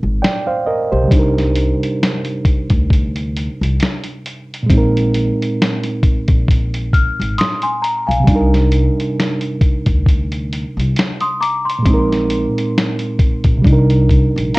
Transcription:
Already playing: A#2 G#3 C4 D#4 A#4
0.03 G#1
0.22 D5 G5, snare
0.47 C5 F5
0.66 A#4 D#5
0.92 B1 G4 C5
1.04 C3 G3
1.11 C2 D4 D#4, kick, closed hi-hat
1.19 A#4
1.38 snare, closed hi-hat
1.56 closed hi-hat
1.83 closed hi-hat
2.03 snare, closed hi-hat
2.25 closed hi-hat
2.45 kick, closed hi-hat
2.70 D2, kick, closed hi-hat
2.90 kick, closed hi-hat
3.16 closed hi-hat
3.37 closed hi-hat
3.61 C2, closed hi-hat
3.80 snare, closed hi-hat
4.04 closed hi-hat
4.26 closed hi-hat
4.54 closed hi-hat
4.63 A#2 G#3
4.70 A#1 C4, kick, closed hi-hat
4.74 D#4 A#4
4.97 closed hi-hat
5.14 closed hi-hat
5.42 closed hi-hat
5.62 snare, closed hi-hat
5.84 closed hi-hat
6.03 kick, closed hi-hat
6.28 A#1, kick, closed hi-hat
6.48 kick, closed hi-hat
6.74 closed hi-hat
6.93 F6, kick, closed hi-hat
7.20 G#1, closed hi-hat
7.38 C6 D#6, snare, closed hi-hat
7.62 G#5 C6, closed hi-hat
7.82 A#5, closed hi-hat
8.07 B1 F5 G#5
8.11 closed hi-hat
8.20 C3 G3
8.27 C2 D4, kick, closed hi-hat
8.32 D#4 A#4
8.54 snare, closed hi-hat
8.72 closed hi-hat
9.00 closed hi-hat
9.20 snare, closed hi-hat
9.41 closed hi-hat
9.61 kick, closed hi-hat
9.86 D2, kick, closed hi-hat
10.06 kick, closed hi-hat
10.32 closed hi-hat
10.53 closed hi-hat
10.77 C2, closed hi-hat
10.96 snare, closed hi-hat
11.20 C6 D#6, closed hi-hat
11.41 A#5 D6, closed hi-hat
11.65 C6
11.70 closed hi-hat
11.79 A#2
11.83 A#1 G#3 C4, kick, closed hi-hat
11.90 D#4 A#4
12.12 snare, closed hi-hat
12.30 closed hi-hat
12.58 closed hi-hat
12.78 snare, closed hi-hat
12.99 closed hi-hat
13.19 kick, closed hi-hat
13.44 A#1, kick, closed hi-hat
13.58 C3
13.62 C2 G3 D4, kick
13.67 D#4, closed hi-hat
13.73 A#4
13.90 closed hi-hat
14.09 kick, closed hi-hat
14.36 A#1, closed hi-hat
14.54 F5 A#5, closed hi-hat

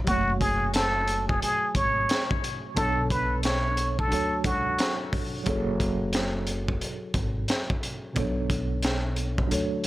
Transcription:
0.04 F#1 F#3 F#4, kick, closed hi-hat
0.09 A3 C#5
0.40 G#4, kick, closed hi-hat
0.74 A4, snare, closed hi-hat
1.08 closed hi-hat
1.28 G#4, kick
1.42 G#4, closed hi-hat
1.75 G#1 C#5, kick, closed hi-hat
2.09 snare, closed hi-hat
2.31 kick
2.44 closed hi-hat
2.74 B1 B2 B3 D4 A4, kick, closed hi-hat
2.79 A4 C#5
3.10 B4, kick, closed hi-hat
3.43 C#5, snare, closed hi-hat
3.77 closed hi-hat
3.99 A4, kick
4.07 F#3 D4 F#4
4.12 D2 A4 C#5, closed hi-hat
4.44 C#2 F#4, kick, closed hi-hat
4.79 snare, closed hi-hat
5.13 kick, open hi-hat
5.43 F#1 F#3 F#4 G#4, kick, closed hi-hat
5.48 A4 C#5
5.80 kick, closed hi-hat
6.13 snare, closed hi-hat
6.47 closed hi-hat
6.68 kick
6.81 closed hi-hat
7.14 G#1, kick, closed hi-hat
7.48 snare, closed hi-hat
7.70 kick
7.83 closed hi-hat
8.13 B1 B2 B3 D4, kick, closed hi-hat
8.18 A4 C#5
8.50 kick, closed hi-hat
8.82 snare, closed hi-hat
9.16 closed hi-hat
9.38 kick
9.47 F#3 D4 F#4
9.51 D2 A4 C#5, closed hi-hat

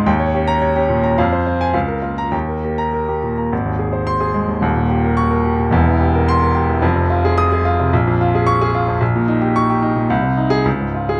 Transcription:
Already playing: C#2 G#2 G#3 G#4 G#5 C6
0.06 D#2 G5
0.20 C#5
0.34 C#4 G4
0.48 A#5
0.62 C#5
0.76 C#4 G4
0.89 A#2
1.03 C#4 A#5
1.18 F2 F5
1.33 C5
1.46 C4 F4
1.61 G#5
1.74 C#2 F5
1.88 A#4
2.02 A#3 F4
2.18 A#5
2.32 D#2 G5
2.48 A#4
2.64 A#3 G4
2.78 A#5
2.93 A#4
3.08 A#3 G4
3.23 A#2
3.38 A#3 A#5
3.52 G#1
3.66 D#2
3.79 G#4
3.93 C5
4.07 C6
4.20 G#4
4.34 G#3
4.48 D#2
4.61 D#1 D#2
4.77 A#2
4.90 G4
5.04 A#4
5.17 C#6
5.31 A#4
5.44 G4
5.58 A#2
5.71 E1 E2
5.87 E3
6.00 G4
6.15 A#4
6.28 C6
6.43 A#4
6.55 G4
6.69 E3
6.81 F1 F2
6.96 C3
7.10 F4
7.25 G#4
7.38 D#6
7.52 G#4
7.65 F4
7.80 C3
7.93 A#1
8.07 F2
8.21 F4
8.35 G#4
8.47 C#6
8.61 G#4
8.75 F4
8.88 F2
9.01 A#1
9.16 A#2
9.28 D#4
9.42 G4
9.56 C#6
9.70 G4
9.83 D#4
9.96 A#2
10.10 C2
10.23 C3
10.37 D#4
10.50 G#4
10.65 C#2
10.81 G#2
10.94 F4
11.09 G#4

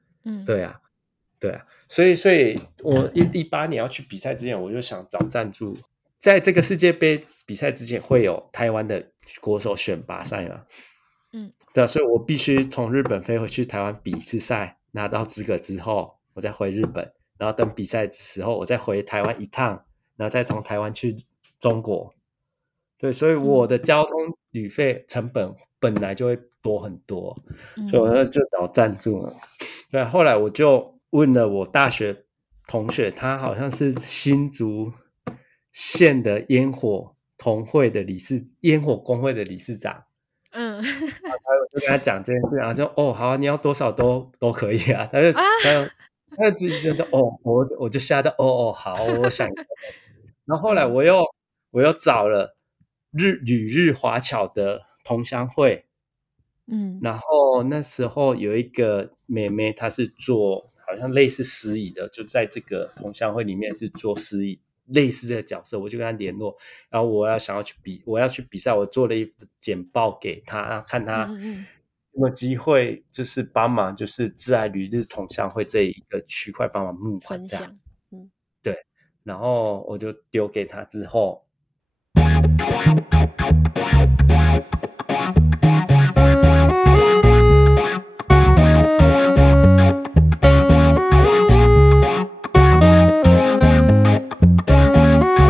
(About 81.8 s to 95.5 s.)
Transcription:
82.17 D#2 F#3 C#4 F4 G#4
82.44 muted overdriven electric guitar stroke
82.59 F#3 C#4 F4 G#4
82.70 F#3 C#4 F4 A#4, muted fingered electric bass stroke
82.86 D#3
82.97 muted overdriven electric guitar stroke
83.12 D#2 F#3 C#4 F4 G#4
83.22 muted overdriven electric guitar stroke
83.39 F#3 C#4 F4 G#4, muted fingered electric bass stroke
83.49 D#2, muted overdriven electric guitar stroke
83.65 muted overdriven electric guitar stroke
83.76 F#3 C#4 F4 A#4
83.93 C#2
84.03 C2, muted overdriven electric guitar stroke
84.19 C#2, muted overdriven electric guitar stroke
84.29 D#2 F#3 C#4 F4 G#4
84.73 muted overdriven electric guitar stroke, muted fingered electric bass stroke
84.83 muted overdriven electric guitar stroke
85.00 muted overdriven electric guitar stroke
85.09 F#3 C#4 F4 G#4
85.26 muted overdriven electric guitar stroke
85.36 D#2, muted overdriven electric guitar stroke
85.53 muted overdriven electric guitar stroke
85.63 D#3 F#3 C#4 F4 G#4
85.79 muted overdriven electric guitar stroke
85.89 C#3 F#3 C#4 F4 G#4
86.06 muted overdriven electric guitar stroke
86.16 C#2 F#3 C#4 F4 G#4
86.33 muted overdriven electric guitar stroke
86.43 D#2 F#3 C#4 F4 G#4
86.69 F#4, muted overdriven electric guitar stroke
86.86 C#2 F#3 C#4 F4 G#4
86.96 F#3 C#4 F4 G#4 A#4
87.13 muted overdriven electric guitar stroke
87.23 A#1 F#3 C#4 F4 G#4
87.39 muted overdriven electric guitar stroke
87.50 C#2
87.66 muted overdriven electric guitar stroke
87.77 F#3 C#4 F4 G#4
87.93 muted overdriven electric guitar stroke
88.20 muted overdriven electric guitar stroke
88.30 C#2 F#3 C#4 F4 F#4 G#4
88.46 C#2, muted overdriven electric guitar stroke
88.57 D#2 F#3 C#4 D#4 F4 G#4
88.83 muted overdriven electric guitar stroke
88.99 D#2 F#3 C#4 F4 A#4
89.09 F#3 C#4 F4 G#4
89.26 muted overdriven electric guitar stroke
89.36 C#2 F#3 C#4 F4 G#4
89.52 muted overdriven electric guitar stroke
89.63 F#2, muted overdriven electric guitar stroke
89.78 F#3 C#4 F4 G#4
89.90 muted overdriven electric guitar stroke
90.05 muted overdriven electric guitar stroke
90.16 D#2, muted overdriven electric guitar stroke
90.32 muted overdriven electric guitar stroke
90.43 C#2 F#3 C#4 F4 G#4
90.60 muted overdriven electric guitar stroke
90.69 D#2 F#3 C#4 F4 G#4
90.96 F#4, muted overdriven electric guitar stroke
91.12 C#2 F#3 C#4 F4 G#4
91.22 F#3 C#4 F4 G#4 A#4
91.39 muted overdriven electric guitar stroke
91.49 A#1 F#3 C#4 F4 G#4
91.65 muted overdriven electric guitar stroke
91.76 C#2
91.91 muted overdriven electric guitar stroke
92.02 F#3 C#4 F4 G#4
92.18 muted overdriven electric guitar stroke
92.44 muted overdriven electric guitar stroke
92.55 C#2 F#3 C#4 F4 F#4 G#4
92.71 D#2, muted overdriven electric guitar stroke
92.81 F2 G#3 C4 D#4 G#4
93.08 muted overdriven electric guitar stroke
93.23 F2 G#3 C4 D#4 A#4
93.36 G#3 C4 D#4 G#4
93.52 muted overdriven electric guitar stroke
93.61 D#2 G#3 C4 D#4 G#4
93.78 muted overdriven electric guitar stroke
93.89 G#2, muted overdriven electric guitar stroke
94.05 G#3 C4 D#4 G#4
94.16 muted overdriven electric guitar stroke
94.31 muted overdriven electric guitar stroke
94.42 F2, muted overdriven electric guitar stroke
94.59 muted overdriven electric guitar stroke
94.68 C#2 G#3 C4 C#4 D#4 G#4
94.84 muted overdriven electric guitar stroke
94.94 D#2 F#3 C#4 F4 G#4
95.21 F#4, muted overdriven electric guitar stroke
95.36 C#2 F#3 C#4 F4 G#4

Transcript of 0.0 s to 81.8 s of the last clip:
嗯，对啊，对啊，所以，所以我一一八年要去比赛之前，我就想找赞助，在这个世界杯比赛之前会有台湾的国手选拔赛嘛，嗯，对啊，所以我必须从日本飞回去台湾比一次赛，拿到资格之后，我再回日本，然后等比赛的时候，我再回台湾一趟，然后再从台湾去中国，对，所以我的交通旅费成本。本来就会多很多，所以我就找赞助了。对，后来我就问了我大学同学，他好像是新竹县的烟火同会的理事，烟火工会的理事长。嗯，然后我就跟他讲这件事，然后就哦，好啊，你要多少都都可以啊。他就他就他就直接就哦，我我就吓到哦哦，好，我想。然后后来我又我又找了日旅日华侨的。同乡会，嗯，然后那时候有一个妹妹，她是做好像类似司仪的，就在这个同乡会里面是做司仪，类似这个角色，我就跟她联络，然后我要想要去比，我要去比赛，我做了一份简报给他，看他有没有机会，就是帮忙，就是致爱旅日同乡会这一个区块帮忙募款这样，嗯，对，然后我就丢给他之后，